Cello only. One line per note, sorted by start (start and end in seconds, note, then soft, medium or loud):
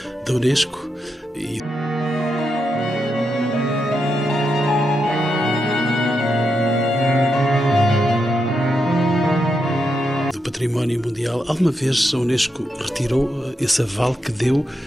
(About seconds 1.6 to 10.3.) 1.62 2.74 D#3 medium
2.78 3.17 A#2 medium
3.16 3.54 B2 medium
3.54 3.92 C#3 medium
3.92 5.04 D3 medium
5.05 5.43 D#3 medium
5.44 5.84 A#2 medium
5.82 6.19 B2 medium
6.20 6.56 A#2 medium
6.57 6.94 A#2 medium
6.95 7.32 C3 loud
7.33 7.73 C#3 loud
7.71 8.09 G#2 loud
8.10 8.49 A#2 medium
8.48 8.85 C3 loud
8.86 9.25 F3 loud
9.23 9.62 D#3 medium
9.63 10.31 C#3 medium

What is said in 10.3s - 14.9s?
do património mundial. Alguma vez a Unesco retirou esse aval que deu